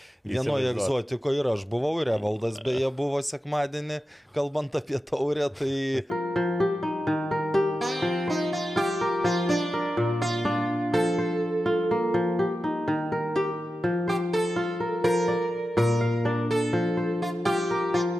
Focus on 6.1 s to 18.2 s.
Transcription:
Already playing: F3 D4 F4 C5
6.11 A#4
6.36 F3
6.60 G4
6.83 D#4
7.07 D#3
7.31 A#4
7.54 G4
7.81 C4
8.02 F3
8.28 D#4 C5
8.53 F4
8.76 F4 G4
9.01 A#4
9.24 F3 F4
9.49 D4 D5
9.74 A#4
9.97 A#2
10.22 F4 F5
10.45 D4 D5
10.93 F3 A4
11.18 C5
11.66 F4
11.91 A#3
12.14 F3
12.39 G4
12.64 D#4
12.88 D#3
13.12 A#4
13.36 G4
13.84 F3
14.08 G4 C5
14.33 A4
14.56 F4
14.80 A#4
15.04 F3 A#4
15.28 D5
15.77 A#2 A#4
16.01 F5
16.25 D4 D5
16.51 A4
16.73 F3
16.97 C5
17.22 F4
17.45 F4 G4
17.71 A#4
17.94 F3 F4

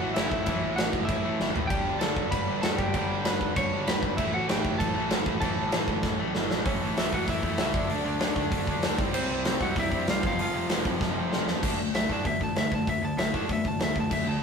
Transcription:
Already playing: A2 E3 A3 F#4 F#5
0.00 A1 A2 E3 A3
0.14 G1 A2 E3 E4 E5, snare, crash
0.19 A3
0.29 A1 E4 E5, kick
0.44 A1 A2 E3 E4 E5, kick, crash
0.50 A3
0.62 A1
0.76 A1 F#4 F#5, snare, crash
0.93 G1, kick
1.05 E4 E5, kick, crash
1.09 A1
1.24 A1 A2 E3 A3
1.40 G1 A2 E3 A3, snare
1.55 A1, floor tom
1.67 G1 G2 G4 G5, kick, crash
1.72 D3 G3
1.85 G1
1.99 G1 A4 A5, snare, crash
2.16 E1, kick
2.31 G1 B4 B5, kick, crash
2.47 G1 G2 D3 G3
2.62 E1 G2 D3 G3 A4 A5, snare, crash
2.76 G1 G4 G5, kick
2.94 G1 G2 D3 G3, kick, crash
3.10 G1
3.25 G1 B4 B5, snare, crash
3.41 E1, kick
3.56 G1 C#5 C#6, kick, crash
3.72 G1 G2 D3 G3
3.87 E1 G2 D3 G3 B4 B5, snare, crash
4.03 G1, kick
4.17 A1 A2 E3 A3 E4 E5, kick, crash
4.33 A1 F#4 F#5
4.48 A1 G4 G5, snare, crash
4.65 G1, kick
4.79 A1 A4 A5, kick, crash
4.95 A1 A2 E3 A3
5.10 G1 A2 E3 A3, snare, crash
5.26 A1, kick
5.41 A1 A2 E3 A3 A4 A5, kick, crash
5.57 A1
5.72 A1, snare, crash
5.87 G1, kick
6.03 A1, kick, snare
6.19 A1 A2 E3 A3
6.34 G1 A2 E3 A3, snare
6.50 A1, snare
6.66 A1 A2 E3 A3 C#4 C#5, kick, open hi-hat
6.81 A1 A2 E3 A3
6.97 A1 A2 E3 A3 E4 E5, snare, open hi-hat
7.12 A1 A2 E3 A3 F#4 F#5, kick
7.28 A1 A2 E3 A3 E4 E5, kick, open hi-hat
7.43 E2 A2 E3 A3, kick
7.58 C#2 A2 E3 A3 E4 E5, snare, open hi-hat
7.74 D2 D3 A3 D4, kick
7.89 D2 D3 A3 D4 D5, open hi-hat
8.04 D2 D3 A3 D4
8.20 D2 D3 A3 D4, snare, open hi-hat
8.36 D2 D3 A3 D4, kick
8.51 D2 D3 A3 D4, kick, open hi-hat
8.67 D2 D3 A3 D4, kick
8.82 D2 D3 A3 D4, snare, open hi-hat
8.98 C2 C3 G3 C4, kick
9.13 C2 C3 G3 C4 C5, crash
9.30 C2 C3 G3 C4
9.45 C2 C3 G3 C4, snare, open hi-hat
9.61 C2 C3 G3 C4 F#4 F#5, kick
9.76 C2 C3 G3 C4 E5, kick, open hi-hat
9.80 E4
9.92 G2 C3 G3 C4, kick
10.07 C2 C3 G3 C4 F4, snare, open hi-hat
10.11 F5
10.23 F1 F2 C3 F3 F4 F5, kick
10.39 F1 F2 C3 F3 F4 F5, open hi-hat
10.54 F1 F2 C3 F3
10.69 F1 F2 C3 F3, snare, open hi-hat
10.85 F1 F2 C3 F3, kick
11.01 F1 F2 C3 F3, kick, snare
11.16 F1 F2 C3 F3
11.33 F1 F2 C3 F3, snare
11.47 E2 F2 C3 F3, snare
11.63 D2 D3 A3 D4, kick, crash
11.78 D2 D3 A3
11.93 B1 D3 A3 E5, snare, open hi-hat
12.10 A2 D3 A3 D4 A5, kick
12.25 B2 D3 A3 E5, kick, open hi-hat
12.40 A1 D3 A3 A5, kick
12.56 D2 D3 A3 E5, snare, open hi-hat
12.72 D2 D3 A3 A5, kick
12.87 D2 D3 A3 E5, kick, open hi-hat
13.01 D2 D3 A3 A5
13.17 B1 D3 A3 E5, snare, open hi-hat
13.34 A2 D3 A3 D4 A5, kick
13.49 B2 D3 A3 E5, kick, open hi-hat
13.65 A1 D3 A3 A5, kick
13.80 D2 D3 A3 E5, snare, open hi-hat
13.96 D2 D3 A3, kick
14.00 A5
14.11 D2 D3 A3 E5, kick, crash
14.27 D2 D3 A3 A5
14.38 D3 A3

